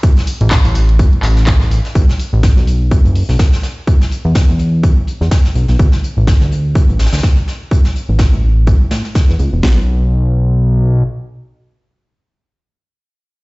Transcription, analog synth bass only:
X:1
M:4/4
L:1/16
Q:"Swing 16ths" 1/4=125
K:Amix
V:1 name="Analog synth bass" clef=bass
z3 A,,,2 A,,,3 E,,, z A,,,4- A,,, z | B,,, z2 A,,,2 B,,,4 F,,,2 B,,, z4 | z3 E,,2 E,,4 z2 E,, z2 B,,, B,,, | D,, z2 A,,,2 D,,4 A,,,2 D,, z4 |
z3 A,,,2 A,,,4 z A,, z2 E,, C,, E,,, | B,,,12 z4 | z16 |]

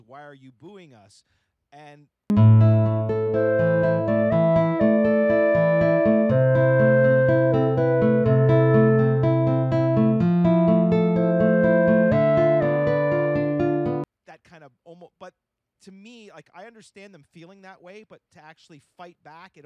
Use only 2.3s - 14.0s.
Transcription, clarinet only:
X:1
M:4/4
L:1/16
Q:1/4=62
K:Am
V:1 name="Clarinet"
z4 c3 d e2 d6 | c4- c A B2 A6 z2 | z4 c4 e2 d6 |]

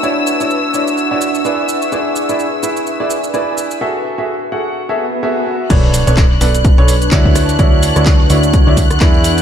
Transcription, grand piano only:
X:1
M:4/4
L:1/16
Q:"Swing 16ths" 1/4=127
K:Bdor
V:1 name="Grand piano"
[EFcd]3 [EFcd] z2 [EFcd]3 [EFcd] z2 [EGBd]4 | [EGBd]3 [EGBd] z2 [EGBe]3 [EGBd] z2 [EGBd]4 | [FGAe]3 [FGAe] z2 [FGAf]3 [FGAe] z2 [FGAe]4 | [DABc]3 [DABc] z2 [DABd]3 [DABc] z2 [EFcd]4 |
[EFcd]3 [EFcd] z2 [EFcd]3 [EFcd] z2 [EGBd]4 |]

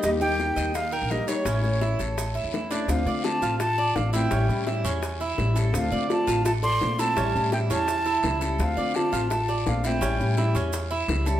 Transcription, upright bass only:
X:1
M:4/4
L:1/16
Q:1/4=168
K:Dm
V:1 name="Upright bass" clef=bass
_E,,6 E,,4- E,, B,,,2 z3 | A,,,6 A,,,4- A,,, E,,2 z3 | D,,2 D,4 A,,,6 A,,,4 | A,,,2 A,,4 E,,6 A,,,4 |
D,,2 D,4 A,,,6 B,,,4 | A,,,2 A,,4 E,,6 ^C,,4 | D,,2 D,4 A,,,6 B,,,4 | A,,,2 A,,4 E,,6 ^C,,4 |]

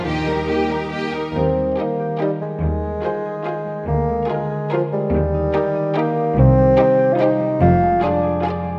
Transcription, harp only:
X:1
M:3/4
L:1/8
Q:1/4=144
K:Eb
V:1 name="Harp"
[E,B] G, B G, B E | E, G, B G B G, | E, A, c A c A, | D, A, B A B A, |
E, E G e G E | [K:Cm] C, G, c G c G, | F,, A, d A d A, |]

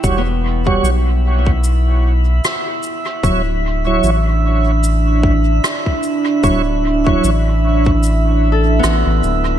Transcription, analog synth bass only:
X:1
M:4/4
L:1/16
Q:"Swing 16ths" 1/4=75
K:D
V:1 name="Analog synth bass" clef=bass
E,,,4 B,,,8 z4 | D,,,4 A,,,8 z4 | D,,,4 A,,,8 A,,, A,,, D,,,2 |]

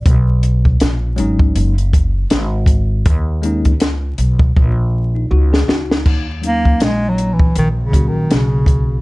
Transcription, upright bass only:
X:1
M:4/4
L:1/8
Q:"Swing 16ths" 1/4=80
K:D#phr
V:1 name="Upright bass" clef=bass
B,,,2 A,,, G,,, F,,,2 G,,,2 | D,,2 C,, B,,, A,,,2 C,, C,, | D,,2 A,,,2 A,,,2 B,,,2 |]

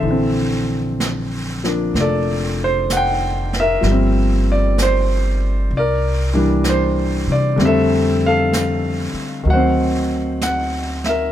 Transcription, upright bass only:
X:1
M:4/4
L:1/8
Q:"Swing" 1/4=64
K:Bblyd
V:1 name="Upright bass" clef=bass
B,,,4 F,,,4 | G,,,4 C,,3 C, | F,,3 z D,,4 |]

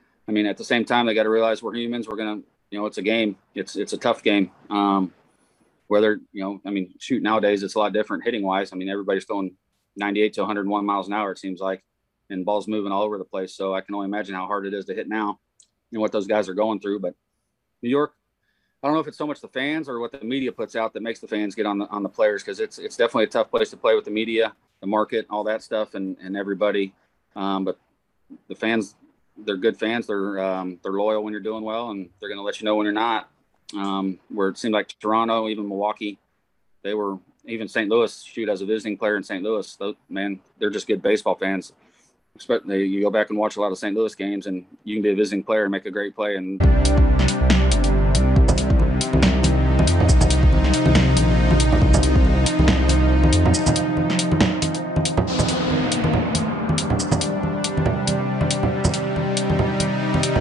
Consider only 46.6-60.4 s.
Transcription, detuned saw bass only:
X:1
M:4/4
L:1/16
Q:"Swing 16ths" 1/4=139
K:Cm
V:1 name="Detuned saw bass" clef=bass
C,,6 z C,,3 G,,,4 C,,2 | C,,6 z C,,6- C,, F,,2 | C,,6 z C,,3 B,,,6 | C,,6 z C,,6- C,, F,,2 |
z16 | z16 | z16 | z16 |]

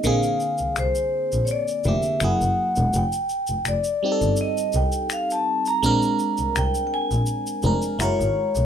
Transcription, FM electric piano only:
X:1
M:4/4
L:1/8
Q:"Swing 16ths" 1/4=83
K:Bbmix
V:1 name="FM electric piano"
[D,B,CA]4 z [D,B,CG] [_G,B,_FA]2 | z3 [G,CEG=A]4 z | [A,CDB]4 z [A,CDB] [A,_F_GB]2 |]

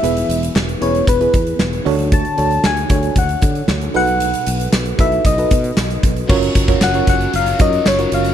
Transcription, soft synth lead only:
X:1
M:4/4
L:1/8
Q:1/4=115
K:Bmix
V:1 name="Soft synth lead"
e2 z c B3 z | a2 g2 f2 z f- | f2 z e d3 z | [K:F#] z2 f f e d c e |]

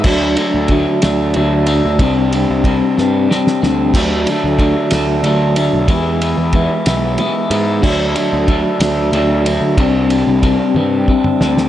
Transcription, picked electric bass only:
X:1
M:6/8
L:1/16
Q:3/8=62
K:Dlyd
V:1 name="Picked electric bass" clef=bass
D,,2 z D,,2 z D,,2 D,,3 D,, | =C,,3 C,,2 z =G,,2 z2 D,,2 | D,,2 z D,,2 z D,,2 D,,3 B,,, | E,,3 E,,2 z B,,,2 z2 G,,2 |
D,,2 z D,,2 z D,,2 D,,3 D,, | =C,,3 C,,2 z =G,,2 z2 D,,2 |]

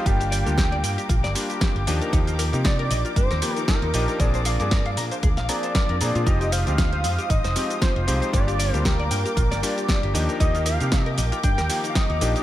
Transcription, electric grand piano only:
X:1
M:4/4
L:1/16
Q:"Swing 16ths" 1/4=116
K:Eb
V:1 name="Electric grand piano"
[G,B,DFG]3 [G,B,DFG]6- [G,B,DFG] [G,B,DFG]4 [F,B,DEG]2 | [F,B,EG]3 [F,B,EG]6- [F,B,EG] [E,F,B,G]4 [F,B,DEG]2 | [F,B,CDA]3 [F,B,CDA]6- [F,B,CDA] [F,B,CDA]4 [F,B,CDA]2 | [F,A,CEG]3 [F,A,CEG]6- [F,A,CEG] [F,A,CEG]4 [F,A,CEG]2 |
[G,B,DFG]3 [G,B,DFG]6- [G,B,DFG] [G,B,DFG]4 [F,B,DEG]2 | [F,B,EG]3 [F,B,EG]6- [F,B,EG] [E,F,B,G]4 [F,B,DEG]2 |]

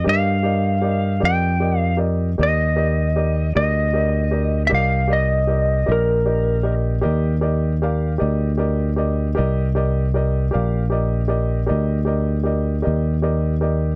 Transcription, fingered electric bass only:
X:1
M:12/8
L:1/8
Q:3/8=52
K:Cm
V:1 name="Fingered electric bass" clef=bass
G,,3 F,,3 E,,3 D,,3 | C,,3 B,,,3 E,,3 D,,3 | C,,3 B,,,3 D,,3 E,,3 |]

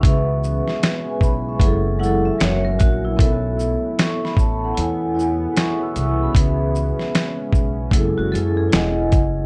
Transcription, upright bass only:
X:1
M:4/4
L:1/16
Q:"Swing 16ths" 1/4=76
K:E
V:1 name="Upright bass" clef=bass
C,,3 z3 B,,,2 F,,,4 F,,,2 ^A,,,2 | B,,,3 z3 A,,,2 E,,4 z2 =C,,2 | C,,3 z3 B,,,2 F,,, F,,, F,,2 E,,,2 F,,,2 |]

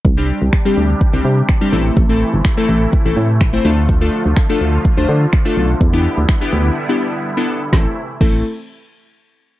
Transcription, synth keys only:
X:1
M:4/4
L:1/16
Q:1/4=125
K:Am
V:1 name="Synth keys"
z [G,CDG]2 z2 [G,CDG]2 z2 [G,CDG]2 z2 [G,CDG] [A,CEA]2 | z [A,CEA]2 z2 [A,CEA]2 z2 [A,CEA]2 z2 [A,CEc] [A,DFA]2 | z [A,DFA]2 z2 [A,DFA]2 z2 [A,DFc]2 z2 [A,DFA]2 z | z [B,DEG]2 z2 [B,DEG]2 z2 [B,DEG]2 z2 [B,DEA]2 z |
[A,CEA] z3 [A,CEA]2 z8 z2 |]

